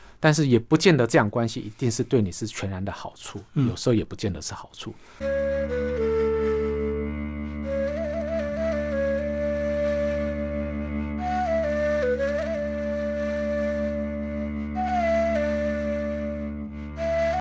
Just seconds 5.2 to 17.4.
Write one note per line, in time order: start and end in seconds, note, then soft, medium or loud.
5.20 8.54 D2 medium
5.20 5.65 C#5 medium
5.68 5.89 B4 medium
5.89 5.99 B4 medium
5.97 7.01 A4 medium
7.64 7.90 C#5 medium
7.88 7.99 D5 medium
7.97 8.06 E5 medium
8.05 8.15 D5 medium
8.14 8.23 E5 medium
8.21 8.30 D5 medium
8.28 8.41 E5 medium
8.40 8.58 D5 medium
8.54 12.60 D2 medium
8.54 8.74 E5 medium
8.72 8.94 D5 medium
8.92 9.20 C#5 medium
9.19 10.83 D5 medium
11.19 11.48 F#5 medium
11.47 11.65 E5 medium
11.64 12.04 D5 medium
12.03 12.17 B4 medium
12.17 12.30 C#5 medium
12.29 12.40 D5 medium
12.39 12.48 D5 medium
12.39 12.44 E5 medium
12.46 12.56 E5 medium
12.55 14.43 D5 medium
12.60 16.68 D2 medium
14.76 14.90 F#5 medium
14.88 15.37 E5 medium
15.36 16.45 D5 medium
16.71 17.41 D2 medium
16.97 17.35 E5 medium
17.33 17.41 F#5 medium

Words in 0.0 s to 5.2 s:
但是也不见得这样关系一定是对你是全然的好处，有时候也不见得是好处。